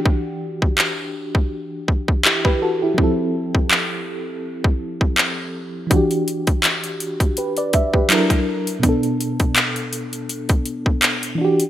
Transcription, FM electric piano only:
Already playing: E3 D4 F#4 G4
2.26 E4 G4
2.45 G4 B4
2.62 F#4 A4
2.82 E4 G4
2.94 F3 C4
3.00 E4 A4
5.87 E3 D4
5.93 F#4 G4
7.38 G4 B4
7.58 B4 D5
7.75 E5
7.95 G4 B4
8.09 F#3 D4 E4 A4
8.13 A#4
8.80 B2 B3
8.86 D4 A4
11.35 E3 D4
11.41 F#4 G4

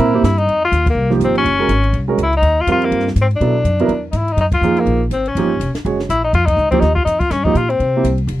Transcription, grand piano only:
Already playing: A#3 C4 E4 A#4
0.14 A#3 C4 E4 G4
1.10 F3 A#3 D#4 G4
1.59 G#3 C#4 F#4 A#4
2.08 G#3 C#4 F#4 A#4
2.68 G3 C4 F4 A#4
3.41 F#3 B3 E4 A4
3.80 F#3 B3 E4 A#4
4.63 F3 A#3 D#4 G#4
5.38 F3 A#3 D#4 G4
5.86 G#3 C#4 F#4 C#5
6.73 F3 A#3 D#4 G4
7.46 F3 A#3 D#4 G4
7.96 A#3 C4 E4 G4

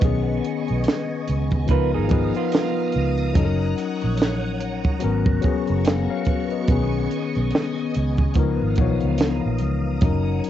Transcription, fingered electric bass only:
0.03 B1
0.70 B1
1.29 C#2
1.70 C#2
1.96 G#1
2.96 C#2
3.37 F#1
4.04 A#1
5.04 G#1
5.45 muted fingered electric bass stroke
5.70 F#1
6.69 B1
7.36 B1
7.96 C#2
8.37 C#2
8.62 G#1
8.79 B1
9.03 C#2
9.46 A#1
9.63 C#2
10.03 F#1

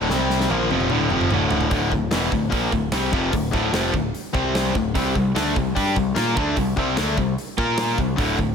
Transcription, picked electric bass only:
0.10 C2
0.50 A#1
0.71 F1
0.92 D1
1.11 F1
1.31 D1
1.71 D1
1.92 D1
2.12 E1
2.32 D1
2.52 A#1
2.73 D1
2.92 C2
3.13 F1
3.33 D1
3.54 D1
3.73 F1
3.93 D1
4.34 C2
4.75 D1
4.95 C2
5.15 C2
5.35 D2
5.56 C2
5.76 G2
5.96 C2
6.17 A#2
6.36 D2
6.57 C2
6.76 C2
6.99 D2
7.17 C2
7.58 A#2
7.98 C2
8.18 D1
8.38 D1

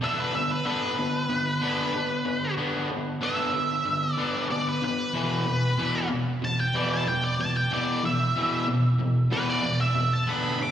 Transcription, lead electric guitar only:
0.04 E5
0.20 B4
0.35 E5
0.51 B4
0.66 B4
3.23 E5
4.11 D5
4.52 D5
4.69 B4
4.84 B4
6.45 A5
6.60 G5
6.76 D5
6.93 A5
7.08 G5
7.24 D5
7.41 A5
7.57 G5
7.73 D5
8.05 E5
9.33 B4
9.49 D5
9.81 E5
10.13 A5
10.29 B5
10.63 D6

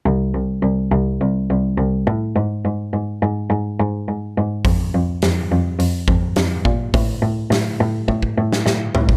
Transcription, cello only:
0.06 C2
0.34 C2
0.63 C2
0.92 C2
1.21 C2
1.50 C2
1.78 C2
2.07 A2
2.36 G#2
2.65 G#2
2.93 G#2
3.22 G#2
3.50 G#2
3.80 G#2
4.08 G#2
4.37 G#2
4.65 F2
4.94 F2
5.23 F2
5.52 F2
5.79 F2
6.08 F2
6.36 F2
6.66 A#2
6.94 A2
7.22 A2
7.51 A2
7.81 A2
8.08 A2
8.38 A2
8.66 A2
8.95 A2

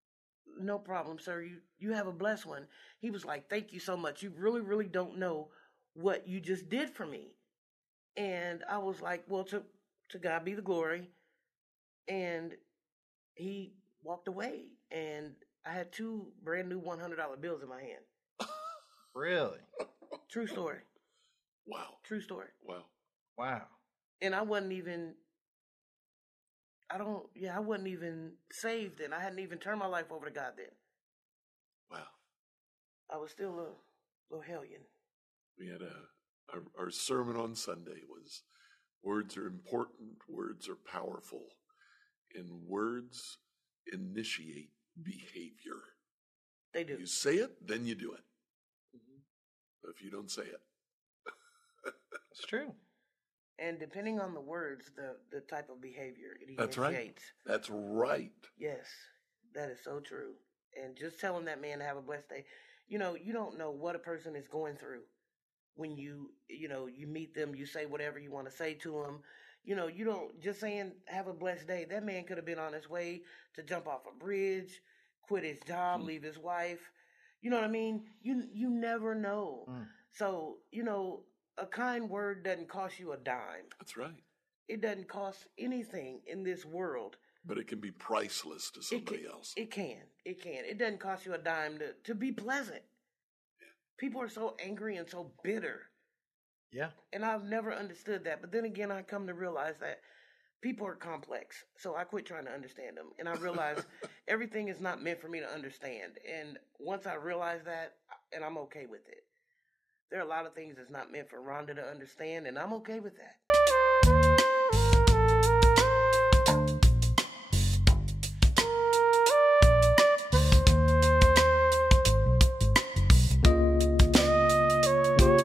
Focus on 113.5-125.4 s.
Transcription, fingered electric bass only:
Already playing: C2
114.03 D#2
114.73 G#1
115.08 A1
116.48 D2
116.83 A#1
117.53 F#1
117.88 G1
119.63 A#1
120.33 D2
120.67 D#2
122.06 G#1
122.26 B1
122.61 G#1
122.96 F#1
123.10 B1
123.30 C2
123.45 C#2
125.19 F2

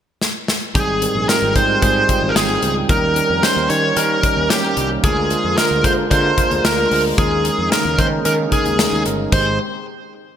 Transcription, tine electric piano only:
0.74 G#2 G3 C4 D#4 G#4
1.01 G3 C4 D#4 A#4
1.28 G3 C4 D#4 F4
1.55 G3 C4 D#4 G#4
1.82 G3 C4 D#4 G#4
2.09 G3 C4 D#4 F4
2.35 G3 C4 D#4 G#4
2.62 G3 C4 D#4 G#4
2.89 D#3 G3 C#4 D#4 A#4
3.16 G3 C#4 D#4 A#4
3.42 G3 C#4 D#4 A#4
3.69 G3 C#4 D#4 C5
3.96 G3 C#4 D#4 A#4
4.23 G3 C#4 D#4 A#4
4.50 G3 C#4 D#4 A#4
4.76 G3 C#4 D#4 A#4
5.03 D3 G#3 D4 F4 A#4
5.30 G#3 D4 F4 C5
5.57 G#3 D4 F4 A#4
5.84 G#3 D4 F4 A#4
6.10 G#3 D4 F4 A#4
6.37 G#3 D4 F4 A#4
6.64 G#3 D4 F4 A#4
6.91 G#3 D4 F4 C5
7.17 D#3 G#3 C#4 D#4 A#4
7.44 G#3 C#4 D#4 A#4
7.71 G#3 C#4 D#4 A#4
7.97 G#3 C#4 D#4 A#4
8.24 G#3 C#4 D#4 A#4
8.51 G#3 C#4 D#4 A#4
8.78 G#3 C#4 D#4 A#4
9.05 G#3 C#4 D#4 A#4
9.32 G#1 G#3 D#4 G4 C5

